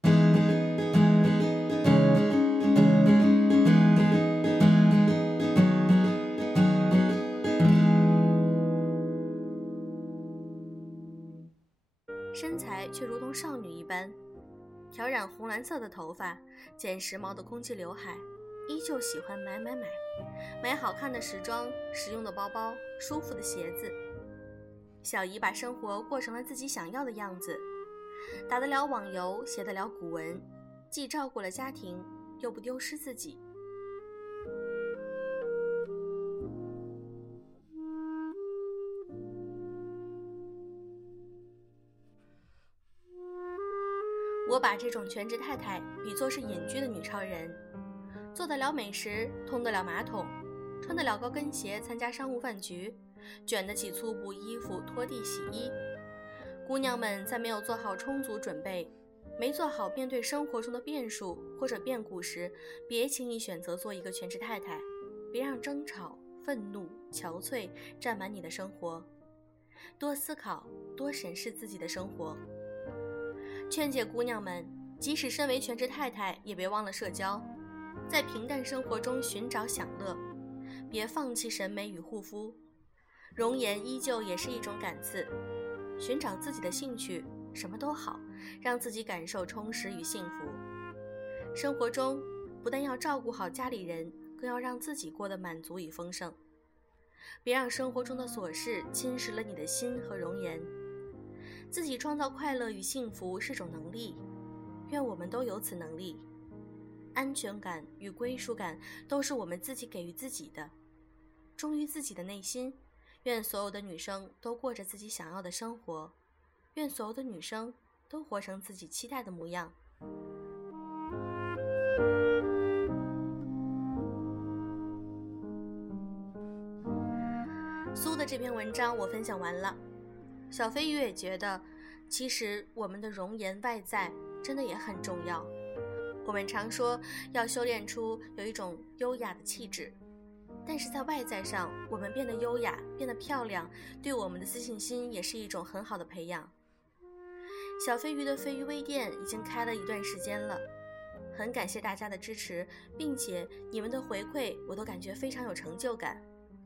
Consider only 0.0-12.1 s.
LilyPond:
\new Staff \with { instrumentName = "Steel-string acoustic guitar" } { \time 6/8 \key e \major \tempo 4. = 62 <e gis b dis' gis'>8 <gis b dis' gis'>16 <b dis' gis'>8 <b dis' gis'>16 <e gis b dis' gis'>8 <gis b dis' gis'>16 <b dis' gis'>8 <b dis' gis'>16 | <cis e gis cis' dis' gis'>8 <gis cis' dis' gis'>16 <gis cis' dis' gis'>8 <gis cis' dis' gis'>16 <cis e gis cis' dis' gis'>8 <gis cis' dis' gis'>16 <gis cis' dis' gis'>8 <gis cis' dis' gis'>16 | <e gis b dis' gis'>8 <gis b dis' gis'>16 <b dis' gis'>8 <b dis' gis'>16 <e gis b dis' gis'>8 <gis b dis' gis'>16 <b dis' gis'>8 <b dis' gis'>16 | <dis fis b dis' gis'>8 <fis b dis' gis'>16 <b dis' gis'>8 <b dis' gis'>16 <dis fis b dis' gis'>8 <fis b dis' gis'>16 <b dis' gis'>8 <b dis' gis'>16 |
<e gis b dis' gis'>2.~ | <e gis b dis' gis'>2. | }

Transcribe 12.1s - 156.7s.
身材却如同少女一般，挑染红蓝色的头发，剪时髦的空气刘海，依旧喜欢买买买，买好看的时装、实用的包包、舒服的鞋子。小姨把生活过成了自己想要的样子，打得了网游，写得了古文，既照顾了家庭，又不丢失自己。我把这种全职太太比作是隐居的女超人，做得了美食，通得了马桶，穿得了高跟鞋参加商务饭局，卷得起粗布衣服拖地洗衣。姑娘们在没有做好充足准备，没做好面对生活中的变数或者变故时，别轻易选择做一个全职太太，别让争吵、愤怒、憔悴占满你的生活，多思考，多审视自己的生活。劝诫姑娘们，即使身为全职太太，也别忘了社交，在平淡生活中寻找享乐，别放弃审美与护肤，容颜依旧也是一种感刺。寻找自己的兴趣，什么都好，让自己感受充实与幸福。生活中不但要照顾好家里人，更要让自己过得满足与丰盛。别让生活中的琐事侵蚀了你的心和容颜。自己创造快乐与幸福是种能力，愿我们都有此能力。安全感与归属感都是我们自己给予自己的。忠于自己的内心，愿所有的女生都过着自己想要的生活，愿所有的女生都活成自己期待的模样。苏的这篇文章我分享完了。小飞鱼也觉得，其实我们的容颜外在真的也很重要。我们常说要修炼出有一种优雅的气质，但是在外在上，我们变得优雅、变得漂亮，对我们的自信心也是一种很好的培养。小飞鱼的飞鱼微店已经开了一段时间了，很感谢大家的支持，并且你们的回馈我都感觉非常有成就感。